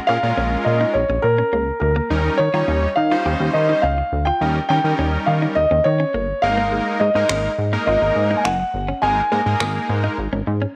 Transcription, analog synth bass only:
0.09 0.18 A#2 loud
0.23 0.32 A#2 medium
0.37 0.56 A#1 loud
0.66 0.85 A#2 loud
0.95 1.04 A#1 loud
1.10 1.19 A#1 medium
1.24 1.43 A#2 loud
1.53 1.71 C#2 medium
1.82 2.00 D2 loud
2.10 2.29 D#2 loud
2.39 2.49 D#3 loud
2.54 2.63 D#3 loud
2.68 2.87 D#2 loud
2.97 3.16 D#3 loud
3.26 3.35 D#2 loud
3.40 3.50 D#2 loud
3.55 3.73 D#3 loud
3.83 4.02 C#2 medium
4.12 4.31 D2 medium
4.41 4.60 D#2 loud
4.70 4.79 D#3 loud
4.84 4.94 D#3 loud
4.99 5.18 D#2 loud
5.27 5.46 D#3 loud
5.57 5.66 D#2 loud
5.71 5.80 D#2 loud
5.86 6.04 D#3 loud
6.14 6.33 G1 medium
6.43 6.81 G#1 medium
7.01 7.10 G#2 loud
7.15 7.24 G#2 loud
7.29 7.48 G#1 loud
7.58 7.77 G#2 loud
7.87 7.97 G#1 loud
8.02 8.11 G#1 medium
8.16 8.35 G#2 loud
8.45 8.64 F#1 medium
8.74 8.93 G1 loud
9.03 9.21 G#1 loud
9.32 9.41 G#2 medium
9.46 9.55 G#2 medium
9.60 9.79 G#1 loud
9.89 10.08 G#2 loud
10.18 10.28 G#1 loud
10.33 10.42 G#1 loud
10.47 10.66 G#2 loud

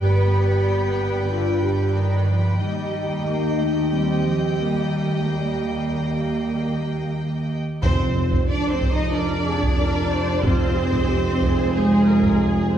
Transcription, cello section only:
0.00 1.26 B3 medium
1.29 1.94 D3 medium
1.94 2.28 D#3 soft
2.27 2.60 F3 medium
2.60 3.24 G3 soft
3.25 3.58 A#3 soft
3.58 3.91 A3 soft
3.91 4.24 G3 soft
4.23 4.56 F3 soft
4.56 5.20 G3 soft
5.22 7.50 A#3 soft
7.82 8.43 C4 medium
8.48 8.69 D4 medium
8.69 8.91 C4 medium
8.91 9.12 D#4 medium
9.11 10.43 D4 medium
10.43 11.71 C4 medium
11.74 12.72 G#3 medium

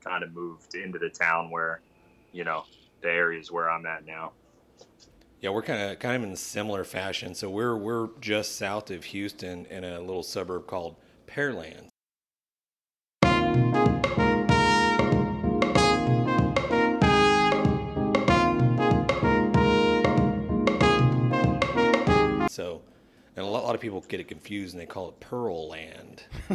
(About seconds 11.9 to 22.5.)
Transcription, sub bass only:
13.23 13.64 G#1 loud
14.17 14.69 C#2 medium
14.99 15.10 C2 medium
15.12 15.38 C#2 medium
15.44 15.70 A#1 medium
15.75 16.16 G#1 loud
17.02 17.54 G#1 loud
17.96 18.22 D#1 medium
18.28 18.69 G#1 loud
19.23 19.75 C#2 loud
20.04 20.15 C2 medium
20.18 20.44 C#2 medium
20.49 20.75 A#1 medium
20.81 21.22 G#1 loud
22.07 22.48 G#1 loud

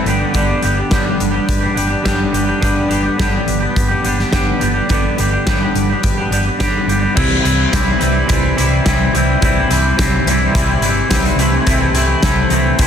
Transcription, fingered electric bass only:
0.05 0.23 G1 medium
0.34 0.52 G1 medium
0.64 0.81 G1 medium
0.92 1.09 G1 medium
1.20 1.37 G1 medium
1.49 1.66 G1 medium
1.76 1.94 G1 medium
2.06 2.23 G1 medium
2.33 2.50 G1 medium
2.62 2.80 G1 loud
2.90 3.07 G1 medium
3.19 3.36 G1 medium
3.48 3.65 G1 medium
3.76 3.93 G1 medium
4.05 4.22 G1 medium
4.33 4.50 G1 medium
4.61 4.78 G1 medium
4.89 5.07 G1 medium
5.19 5.36 G1 medium
5.47 5.64 G1 medium
5.75 5.92 G1 medium
6.04 6.21 G1 medium
6.31 6.48 G1 medium
6.60 6.77 G1 medium
6.87 7.04 G1 medium
7.17 7.37 C2 medium
7.44 7.64 C2 medium
7.73 7.93 C2 medium
8.01 8.21 C2 medium
8.30 8.50 C2 medium
8.58 8.78 C2 medium
8.87 9.06 C2 loud
9.14 9.34 C2 medium
9.42 9.62 C2 medium
9.71 9.91 C2 medium
10.00 10.19 C2 medium
10.26 10.46 C2 medium
10.54 10.74 C2 loud
10.82 11.02 G1 medium
11.11 11.31 C2 medium
11.36 11.57 C2 loud
11.67 11.87 C2 medium
11.92 12.13 C2 medium
12.23 12.43 C2 medium
12.50 12.70 C2 medium
12.79 12.86 C2 medium

